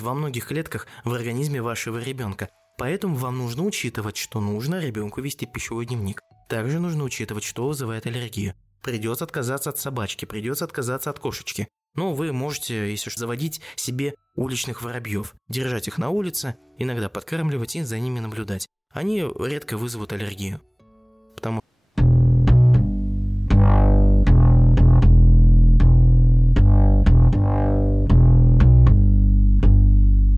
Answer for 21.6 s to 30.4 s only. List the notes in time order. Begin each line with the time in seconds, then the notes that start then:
21.98 E1
22.47 B1
22.74 G1
23.50 G1
24.27 E1
24.77 E1
25.02 E1
25.80 E1
26.56 G1
27.06 E1
27.33 G1
28.10 E1
28.60 B1
28.86 G1
29.63 G1